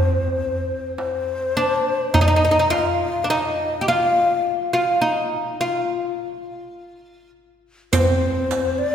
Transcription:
Already playing: C4 C5
0.97 C5, darbuka tek
1.57 D4
2.13 D#4 D#5, darbuka dum
2.21 D#4
2.28 D#4
2.36 D#4
2.45 D#4
2.51 D#4
2.59 D#4
2.70 F4 F5, darbuka tek
2.79 D#5
2.86 F5
3.23 D4 F5
3.30 D#4 D#5, darbuka tek
3.81 G4
3.88 F4 F5
4.73 F4 F5
5.01 D#4
5.61 F4
7.93 C4 C5, riq, darbuka dum
8.00 B4
8.08 C5
8.51 riq, darbuka tek
8.78 D5

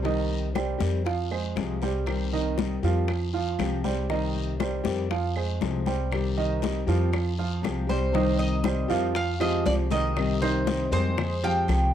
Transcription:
Already playing: C2
0.02 C3 D#3 G3 C4 D#4 G4 D#5, high bongo, high conga, long guiro
0.30 high conga
0.53 D#3 G3 C4 G4 C5, high bongo, high conga, short guiro, claves
0.78 F2 D#3 G3 C4 G4, high conga, short guiro
1.04 F3 F4 F5, muted nylon-string guitar stroke, high bongo, high conga, long guiro
1.31 G#3 G#4 C5, high conga, claves
1.55 C2 C3 F3 G#3 C4 G4, high bongo, low bongo, high conga, short guiro
1.81 G3 G#3 C4 G4 C5, high conga, short guiro
2.06 C3 D#3 G3 C4 G4, high bongo, high conga, long guiro, claves
2.33 D#3 D#4 D#5, high bongo, high conga
2.58 D#3 G3 C4 G4, high bongo, high conga, short guiro
2.83 F2 D#3 F3 G3 C4 F4 G4 F5, high bongo, high conga, short guiro
3.08 muted nylon-string guitar stroke, high bongo, high conga, long guiro, claves
3.33 F3 F4 F5, high bongo, high conga
3.59 C2 C3 F3 G#3 C4 G4, high bongo, low bongo, high conga, short guiro, claves
3.84 G3 G#3 C4 G4 C5, high conga, short guiro
4.09 C3 D#3 G3 C4 D#4 G4 D#5, high bongo, long guiro
4.35 high conga
4.59 D#3 G3 C4 G4 C5, high bongo, high conga, short guiro, claves
4.84 F2 D#3 G3 C4 G4, high conga, short guiro
5.10 F3 F4 F5, muted nylon-string guitar stroke, high bongo, high conga, long guiro
5.36 G#3 G#4 C5, high conga, claves
5.61 C2 C3 F3 G#3 C4 G4, high bongo, low bongo, high conga, short guiro
5.86 G3 G#3 C4 G4 C5, high conga, short guiro
6.11 C3 D#3 G3 C4 G4, high bongo, high conga, long guiro, claves
6.37 D#3 D#4 D#5, high bongo, high conga
6.62 D#3 G3 C4 G4, high bongo, high conga, short guiro
6.87 F2 D#3 F3 G3 C4 F4 G4 F5, high bongo, high conga, short guiro
7.12 muted nylon-string guitar stroke, high bongo, high conga, long guiro, claves
7.39 F3 F4 F5, high bongo, high conga
7.62 C2 C3 F3 G#3 C4 G4, high bongo, low bongo, high conga, short guiro, claves
7.87 G3 G#3 C4 G4 C5, high conga, short guiro
8.12 C3 D#3 G3 C4 D#4 G4 D#5, high bongo, high conga, long guiro
8.39 D#5, high bongo, high conga
8.64 G3 G4 C5, high bongo, high conga, short guiro, claves
8.88 F2 D#3 F3 G3 C4 F4 G4 F5, high bongo, high conga, short guiro
9.15 F5, muted nylon-string guitar stroke, high bongo, high conga, long guiro
9.40 F3 G#3 C4 F4 G4 D#5 F5, high conga, claves
9.65 C2 F3 G#3 C4 G4 D5, high bongo, low bongo, high conga, short guiro
9.90 D#3 D#4 D#5, high conga, short guiro
10.16 C3 D#3 G3 C4 G4, high bongo, long guiro, claves
10.42 D#3 D#4 C5 D#5, high bongo, high conga
10.67 high bongo, high conga, short guiro
10.92 F2 D#3 G3 G#3 C4 G4 G#4 C5, high bongo, short guiro
11.18 muted nylon-string guitar stroke, high bongo, high conga, low conga, long guiro, claves
11.43 F3 G#3 C4 F4 G4 F5 G5, high bongo, high conga
11.68 C2 F3 G#3 C4 G4, high bongo, low bongo, high conga, short guiro, claves

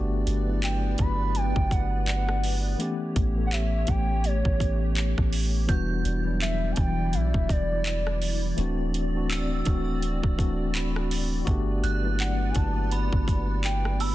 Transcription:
Already playing: G1 A3 B3 D4 F#4 G4 B4 D5
0.27 G1, closed hi-hat
0.46 F#3 A3 B3 D4 E4
0.63 G5, clap, closed hi-hat
0.98 G1 B5, kick, closed hi-hat
1.35 G5, closed hi-hat
1.56 G1, kick
1.71 F#5, kick, closed hi-hat
2.08 F#5, clap, closed hi-hat
2.29 cross-stick
2.44 open hi-hat
2.78 E3 A3 B3 C#4 G4 C#5, closed hi-hat
3.16 A1, kick, closed hi-hat
3.35 E3 A3 B3 C#4 A4
3.46 F#5
3.52 E5, clap, closed hi-hat
3.86 A1 E3 A3 B3 C#4 G4 G5, kick, closed hi-hat
4.24 C#5, closed hi-hat
4.45 A1, kick
4.58 E3 A3 B3 C#4 G4, kick, closed hi-hat
4.97 clap, closed hi-hat
5.18 A1, kick, cross-stick
5.33 open hi-hat
5.67 E1 E3 G3 B3 D4 E4 F#4 D5 G6, kick, closed hi-hat
6.05 E1, closed hi-hat
6.24 E3 F#3 B3 D4
6.32 G3
6.42 E5, clap, closed hi-hat
6.71 A5
6.76 E1 G5, kick, closed hi-hat
7.13 B1 E5, closed hi-hat
7.34 E1, kick
7.49 E1 D5, kick, closed hi-hat
7.86 D5, clap, closed hi-hat
8.07 cross-stick
8.22 open hi-hat
8.56 D1 E3 A3 C4 D4 F#4, closed hi-hat
8.94 closed hi-hat
9.13 E3 A3 C4 D4 F#4
9.30 E6, clap, closed hi-hat
9.65 D1 E3 A3 C4 D4 F#4, kick, closed hi-hat
10.02 closed hi-hat
10.23 D1, kick
10.37 D1 E3 A3 C4 D4 F#4, kick, closed hi-hat
10.75 B5, clap, closed hi-hat
10.96 cross-stick
11.11 open hi-hat
11.45 G1 A3 B3 D4 F#4 G4 B4 D5, kick, closed hi-hat
11.83 G1 F#6, closed hi-hat
12.02 F#3 A3 A#3 D4 E4
12.11 B3
12.20 F#5, clap, closed hi-hat
12.50 G#5
12.55 G1 A5, kick, closed hi-hat
12.91 B5, closed hi-hat
13.13 G1, kick
13.28 kick, closed hi-hat
13.64 G5, clap, closed hi-hat
13.85 cross-stick
14.00 B5 E6, open hi-hat

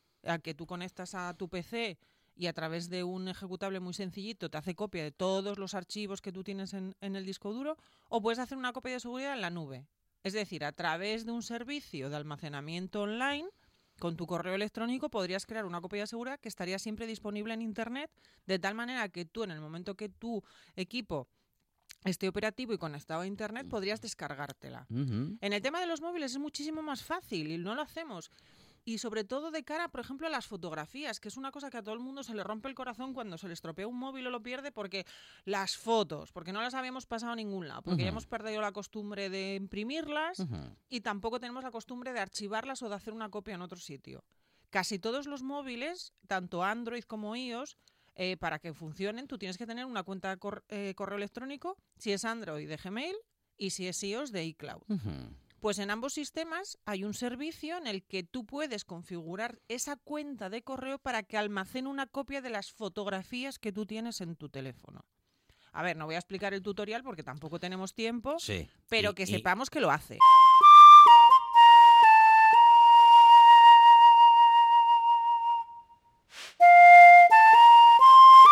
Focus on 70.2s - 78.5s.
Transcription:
Already playing: C6
70.62 D6
71.07 A#5
71.31 C6
71.54 A#5
72.04 A5
72.54 A#5
76.60 F5
77.31 A5
77.54 A#5
78.00 C6
78.46 D6

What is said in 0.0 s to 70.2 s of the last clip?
a que tú conectas a tu PC y a través de un ejecutable muy sencillito te hace copia de todos los archivos que tú tienes en, en el disco duro, o puedes hacer una copia de seguridad en la nube. Es decir, a través de un servicio de almacenamiento online, con tu correo electrónico podrías crear una copia de seguridad que estaría siempre disponible en Internet, de tal manera que tú, en el momento que tu equipo esté operativo y conectado a Internet, podrías descargártela. En el tema de los móviles es muchísimo más fácil y no lo hacemos. Y sobre todo de cara, por ejemplo, a las fotografías, que es una cosa que a todo el mundo se le rompe el corazón cuando se le estropea un móvil o lo pierde, porque las fotos, porque no las habíamos pasado a ningún lado, porque ya hemos perdido la costumbre de imprimirlas y tampoco tenemos la costumbre de archivarlas o de hacer una copia en otro sitio. Casi todos los móviles, tanto Android como iOS, eh, para que funcionen, tú tienes que tener una cuenta de cor- eh, correo electrónico, si es Android de Gmail y si es iOS de iCloud. Pues en ambos sistemas hay un servicio en el que tú puedes configurar esa cuenta de correo para que almacene una copia de las fotografías que tú tienes en tu teléfono. A ver, no voy a explicar el tutorial porque tampoco tenemos tiempo, Sí. pero Y- que y- sepamos que lo hace.